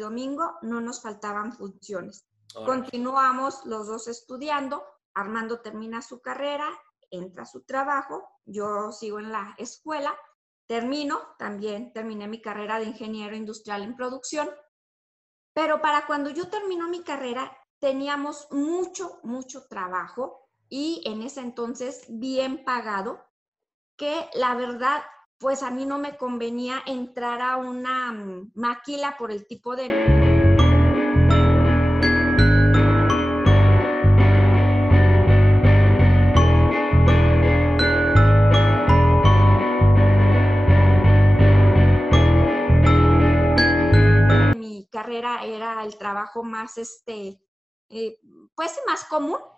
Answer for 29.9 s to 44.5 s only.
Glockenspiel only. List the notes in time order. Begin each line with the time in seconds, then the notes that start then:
30.59 D6
31.31 E6
32.03 G#6
32.39 F#6
32.74 E6
33.10 C#6
33.46 D6
36.37 C#6
37.08 D6
37.79 F#6
38.17 E6
38.54 D6
38.89 B5
39.25 C#6
42.13 D6
42.87 E6
43.58 G#6
43.94 F#6
44.30 E6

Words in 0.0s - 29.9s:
domingo no nos faltaban funciones. Continuamos los dos estudiando, Armando termina su carrera entra a su trabajo, yo sigo en la escuela, termino, también terminé mi carrera de ingeniero industrial en producción, pero para cuando yo termino mi carrera teníamos mucho, mucho trabajo y en ese entonces bien pagado, que la verdad, pues a mí no me convenía entrar a una mm, máquina por el tipo de